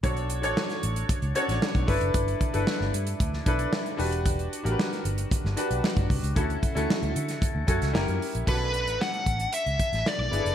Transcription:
<<
  \new Staff \with { instrumentName = "Lead electric guitar" } { \time 4/4 \key b \minor \tempo 4 = 114 r1 | r1 | r1 | r1 |
b'4 fis''4 e''4 d''4 | }
  \new Staff \with { instrumentName = "Grand piano" } { \time 4/4 \key b \minor <d' fis' a' cis''>8 r16 <d' fis' a' cis''>4 r8. <cis' d' fis' a' cis''>4 <d' e' a' b'>8~ | <d' e' a' b'>8 r16 <d' e' a' b'>4 r8. <d' e' a' b'>4 <d' fis' g' b'>8~ | <d' fis' g' b'>8 r16 <d' fis' g' ais' b'>4 r8. <d' fis' g' b'>4 r8 | <cis' e' fis' a'>8 r16 <cis' e' fis' a'>4 r8. <cis' e' fis' a'>8 <cis' e' g' ais'>8. r16 |
<cis' d' fis' a'>4~ <cis' d' fis' a'>16 r2 r16 <b d' e' gis' a'>8 | }
  \new Staff \with { instrumentName = "Fingered electric bass" } { \clef bass \time 4/4 \key b \minor b,,8. a,,16 r8 a,,8 r16 cis,16 r16 a,,16 r16 b,,16 g,,16 fis,,16 | g,,8 r16 g,,16 r16 g,,16 g,8 d,8 b,,8 r8 e,,8~ | e,,8. a,,16 r8 g,,8 r16 g,,16 r16 b,,16 r16 g,,16 c,16 cis,16 | d,8 r16 d,16 r16 d,16 d8 r16 d,16 fis,16 cis,16 fis,,16 fis,16 r16 ais,,16 |
b,,8. a,,16 r8 a,,8 r16 cis,16 r16 a,,16 r16 b,,16 g,,16 fis,,16 | }
  \new DrumStaff \with { instrumentName = "Drums" } \drummode { \time 4/4 <hh bd>16 hh16 hh16 hh16 sn16 <hh sn>16 hh16 hh16 <hh bd>16 hh16 hh16 <hh sn>16 sn16 <hh bd>16 <hho bd>16 hh16 | <hh bd>16 hh16 <hh bd>16 hh16 sn16 sn16 hh16 hh16 <hh bd>16 sn16 <hh bd>16 hh16 sn16 hh16 hho16 hh16 | <hh bd>16 hh16 hh16 hh16 sn16 <hh sn>16 hh16 hh16 <hh bd>16 sn16 hh16 hh16 sn16 <hh bd>16 <hho bd>16 hh16 | <hh bd>16 hh16 <hh bd>16 hh16 sn16 hh16 hh16 <hh sn>16 <hh bd>8 <hh bd>16 <hh sn>16 sn16 hh16 hho16 hh16 |
<cymc bd>8 hh16 hh16 sn16 hh16 <hh bd>16 hh16 hh16 hh16 <hh bd>16 <hh sn>16 sn8 hh16 hh16 | }
>>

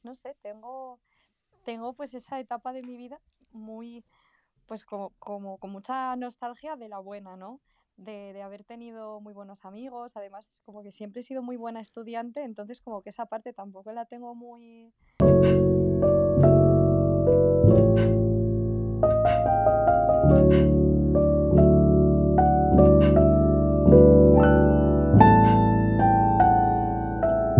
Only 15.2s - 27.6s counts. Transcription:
<<
  \new Staff \with { instrumentName = "Grand piano" } { \time 6/8 \key a \mixolydian \tempo 4. = 48 << { r2. | r2. | r2. | r2 <g'' a'' e''' fis'''>4 |
r2. | } \\ { cis''4 d''8 e''4 b'8 | cis''4. ees''16 eis''16 g''16 ees''16 eis''16 ees''16 | cis''4 d''8 e''4 fis''8 | d''8 e''4 b'4. |
a''4 g''8 fis''4 e''8 | } >> }
  \new Staff \with { instrumentName = "Grand piano" } { \time 6/8 \key a \mixolydian <fis,, fis a e' fis'>4. <fis,, fis a e' fis'>4. | <a,, eis a eis' g'>2. | <d, fis a e' fis'>4. <d, fis a e' fis'>4. | <d, g a e' fis'>4. <d, g a e' fis'>4. |
<a,, g b e' a'>2. | }
>>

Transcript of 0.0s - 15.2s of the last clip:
no sé, tengo, tengo pues esa etapa de mi vida muy, pues como, como con mucha nostalgia de la buena, ¿no? De, de, haber tenido muy buenos amigos, además como que siempre he sido muy buena estudiante, entonces como que esa parte tampoco la tengo muy,